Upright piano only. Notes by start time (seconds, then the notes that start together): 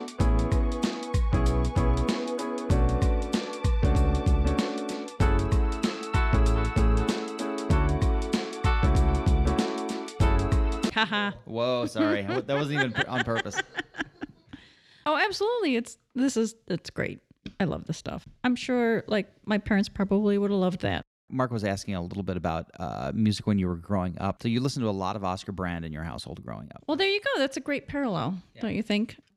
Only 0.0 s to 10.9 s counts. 0.18 B3 C#4 E4 G#4
1.32 B3 C#4 E4 G#4
1.75 B3 C#4 E4 G#4
2.38 B3 C#4 E4 G#4
2.69 A3 C#4 D4 F#4
3.82 A3 C#4 D4 F#4
4.44 A3 C#4 D4 F#4
5.20 A3 C#4 E4 G#4
6.32 A3 C#4 E4 G#4
6.76 A3 C#4 E4 G#4
7.38 A3 C#4 E4 G#4
7.69 A3 C#4 E4 F#4
8.82 A3 C#4 E4 F#4
9.45 A3 C#4 E4 F#4
10.20 A3 C#4 E4 G#4